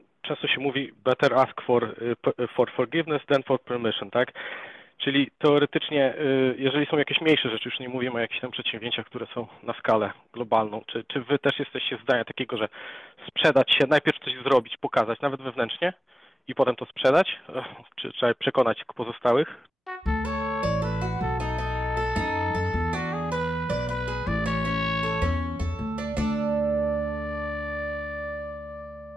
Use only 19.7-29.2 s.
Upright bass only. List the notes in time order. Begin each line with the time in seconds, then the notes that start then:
20.06 D2
20.63 A1
21.21 B1
22.16 F#2
22.54 F#2
22.74 E2
23.69 B1
24.27 A1
25.22 E2
25.60 E2
25.79 D2
26.17 D2